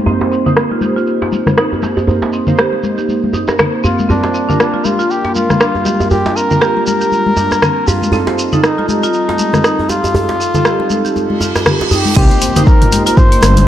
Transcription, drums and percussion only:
0.06 djembe tone medium
0.06 djembe bass medium
0.06 shekere soft
0.20 muted conga soft
0.20 djembe slap loud
0.32 shekere medium
0.46 muted conga soft
0.46 low conga loud
0.46 shekere soft
0.57 cross-stick loud
0.57 shekere soft
0.71 muted conga medium
0.81 high conga medium
0.81 shekere medium
0.96 muted conga soft
0.96 shekere medium
1.07 shekere soft
1.22 djembe slap medium
1.32 muted conga soft
1.32 high conga medium
1.32 shekere loud
1.47 cross-stick medium
1.47 high conga loud
1.47 low conga loud
1.47 shekere medium
1.57 cross-stick loud
1.57 muted conga soft
1.57 shekere soft
1.72 djembe tone medium
1.82 djembe slap medium
1.82 muted conga medium
1.82 high conga medium
1.82 shekere medium
1.97 djembe tone medium
1.97 shekere soft
2.07 djembe tone medium
2.07 djembe bass medium
2.07 shekere soft
2.22 djembe slap loud
2.22 muted conga soft
2.33 shekere medium
2.47 muted conga soft
2.47 low conga loud
2.47 shekere medium
2.58 cross-stick loud
2.58 shekere soft
2.73 muted conga medium
2.83 high conga medium
2.83 shekere medium
2.98 muted conga soft
2.98 shekere medium
3.09 high conga medium
3.09 shekere soft
3.24 high conga medium
3.33 muted conga soft
3.33 djembe tone medium
3.33 high conga medium
3.33 shekere medium
3.48 cross-stick medium
3.48 djembe slap medium
3.48 djembe tone medium
3.48 shekere medium
3.59 cross-stick loud
3.59 muted conga soft
3.59 low conga medium
3.59 shekere soft
3.84 muted conga soft
3.84 djembe bass medium
3.84 shekere loud
3.99 high conga medium
3.99 shekere medium
4.10 djembe tone medium
4.10 djembe bass medium
4.10 shekere soft
4.23 djembe slap medium
4.23 muted conga soft
4.34 shekere medium
4.50 muted conga soft
4.50 low conga loud
4.50 shekere medium
4.60 cross-stick loud
4.60 shekere soft
4.74 muted conga soft
4.85 high conga medium
4.85 shekere medium
5.00 muted conga soft
5.00 shekere soft
5.10 shekere soft
5.25 djembe slap medium
5.35 muted conga medium
5.35 high conga medium
5.35 shekere medium
5.50 cross-stick medium
5.50 high conga loud
5.50 low conga medium
5.50 shekere medium
5.61 cross-stick loud
5.61 muted conga soft
5.61 shekere soft
5.75 djembe tone medium
5.85 djembe slap medium
5.85 muted conga soft
5.85 high conga medium
5.85 shekere medium
6.00 djembe tone medium
6.00 shekere medium
6.11 djembe tone medium
6.11 djembe bass medium
6.11 shekere soft
6.26 muted conga soft
6.26 djembe slap loud
6.37 shekere medium
6.51 muted conga soft
6.51 low conga loud
6.51 shekere medium
6.62 cross-stick medium
6.62 shekere soft
6.77 muted conga medium
6.87 high conga medium
6.87 shekere medium
7.01 muted conga soft
7.01 shekere soft
7.12 high conga medium
7.12 shekere soft
7.26 high conga medium
7.37 muted conga medium
7.37 djembe tone medium
7.37 high conga medium
7.37 shekere medium
7.51 cross-stick medium
7.51 djembe tone medium
7.51 shekere soft
7.62 cross-stick medium
7.62 muted conga soft
7.62 low conga medium
7.62 shekere soft
7.88 muted conga soft
7.88 djembe bass medium
7.88 shekere medium
8.02 high conga medium
8.02 shekere soft
8.12 djembe tone medium
8.12 djembe bass medium
8.12 shekere soft
8.27 djembe slap medium
8.27 muted conga soft
8.39 shekere medium
8.52 muted conga soft
8.52 low conga medium
8.52 shekere soft
8.64 cross-stick medium
8.64 shekere soft
8.79 muted conga medium
8.89 high conga medium
8.89 shekere medium
9.03 muted conga soft
9.03 shekere soft
9.14 shekere soft
9.29 djembe slap medium
9.39 muted conga soft
9.39 high conga medium
9.39 shekere medium
9.53 cross-stick medium
9.53 high conga loud
9.53 low conga medium
9.53 shekere soft
9.64 cross-stick medium
9.64 muted conga soft
9.64 shekere soft
9.79 djembe tone medium
9.89 djembe slap medium
9.89 muted conga medium
9.89 high conga medium
9.89 shekere medium
10.04 djembe tone medium
10.04 shekere soft
10.14 high conga medium
10.14 djembe tone medium
10.14 djembe bass loud
10.14 shekere soft
10.29 muted conga medium
10.29 djembe slap loud
10.41 shekere medium
10.54 muted conga soft
10.54 low conga loud
10.54 shekere soft
10.65 cross-stick medium
10.65 shekere soft
10.80 muted conga medium
10.90 high conga medium
10.90 shekere medium
11.05 muted conga soft
11.05 shekere soft
11.16 high conga medium
11.16 djembe tone medium
11.16 shekere soft
11.30 high conga medium
11.41 muted conga medium
11.41 djembe tone medium
11.41 high conga medium
11.41 shekere medium
11.55 cross-stick medium
11.55 djembe slap medium
11.55 djembe tone medium
11.55 shekere soft
11.66 cross-stick loud
11.66 muted conga soft
11.66 low conga medium
11.66 shekere soft
11.81 djembe slap medium
11.81 djembe tone medium
11.91 muted conga medium
11.91 djembe bass loud
11.91 shekere medium
12.05 high conga medium
12.05 shekere medium
12.16 kick loud
12.16 crash loud
12.16 shekere soft
12.31 closed hi-hat soft
12.31 muted conga medium
12.41 open hi-hat loud
12.41 shekere medium
12.56 closed hi-hat medium
12.56 muted conga soft
12.56 low conga loud
12.56 shekere medium
12.67 kick loud
12.67 shekere soft
12.82 closed hi-hat soft
12.82 mid tom medium
12.82 muted conga medium
12.92 open hi-hat medium
12.92 high conga medium
12.92 shekere medium
13.07 closed hi-hat medium
13.07 muted conga soft
13.07 shekere medium
13.17 kick loud
13.17 mid tom medium
13.17 shekere soft
13.32 closed hi-hat medium
13.41 cross-stick medium
13.41 open hi-hat medium
13.41 muted conga medium
13.41 high conga medium
13.41 shekere medium
13.57 closed hi-hat medium
13.57 high conga loud
13.57 low conga loud
13.57 shekere medium

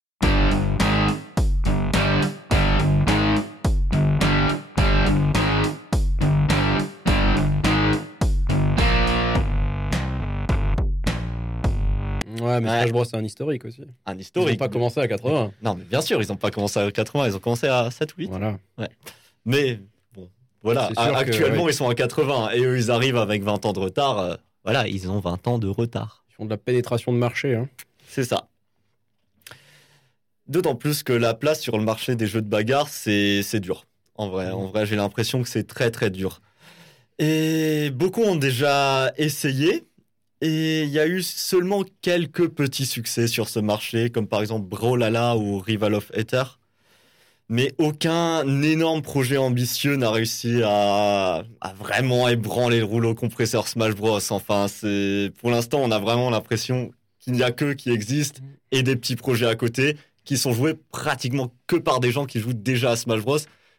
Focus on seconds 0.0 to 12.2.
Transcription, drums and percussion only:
0.22 kick loud
0.22 open hi-hat medium
0.51 open hi-hat medium
0.80 snare loud
0.80 open hi-hat medium
1.08 open hi-hat medium
1.37 kick loud
1.37 open hi-hat medium
1.65 open hi-hat medium
1.94 snare loud
1.94 open hi-hat medium
2.22 open hi-hat medium
2.51 kick loud
2.51 open hi-hat medium
2.80 open hi-hat medium
3.08 snare medium
3.08 open hi-hat medium
3.37 open hi-hat medium
3.65 kick loud
3.65 open hi-hat medium
3.93 open hi-hat soft
4.21 snare loud
4.21 open hi-hat medium
4.49 open hi-hat medium
4.78 kick loud
4.78 open hi-hat medium
5.07 open hi-hat medium
5.35 snare loud
5.35 open hi-hat medium
5.64 open hi-hat medium
5.93 kick loud
5.93 open hi-hat medium
6.22 open hi-hat medium
6.50 snare loud
6.50 open hi-hat medium
6.80 open hi-hat medium
7.07 kick loud
7.07 open hi-hat medium
7.37 open hi-hat medium
7.64 snare loud
7.64 open hi-hat medium
7.93 open hi-hat medium
8.21 kick loud
8.21 open hi-hat medium
8.50 open hi-hat medium
8.78 kick medium
8.78 open hi-hat medium
9.07 open hi-hat medium
9.35 kick loud
9.35 open hi-hat soft
9.92 snare loud
9.92 open hi-hat soft
10.49 kick medium
10.49 open hi-hat soft
10.78 kick medium
11.07 snare loud
11.07 open hi-hat soft
11.64 kick loud
11.64 open hi-hat soft

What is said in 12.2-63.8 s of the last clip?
Ouais, mais Ouais. Smash Bros, c'est un historique aussi. un Ils historique. n'ont pas commencé à 80. Non, mais bien sûr, ils n'ont pas commencé à 80, ils ont commencé à 7 ou 8. Voilà. Mais, bon, voilà. Que, Actuellement, ouais. ils sont à 80 et eux, ils arrivent avec 20 ans de retard. euh, voilà, ils ont 20 ans de retard. Ils font de la pénétration de marché. Hein. C'est ça. D'autant plus que la place sur le marché des jeux de bagarre, c'est c'est dur. En vrai, en vrai, j'ai l'impression que c'est très très dur. Et beaucoup ont déjà essayé. Et il y a eu seulement quelques petits succès sur ce marché, comme par exemple Brawlhalla ou Rival of Ether. Mais aucun énorme projet ambitieux n'a réussi à, vraiment ébranler le rouleau compresseur Smash Bros. Enfin, c'est pour l'instant, on a vraiment l'impression qu'il n'y a que qui existent et des petits projets à côté qui sont joués pratiquement que par des gens qui jouent déjà à Smash Bros.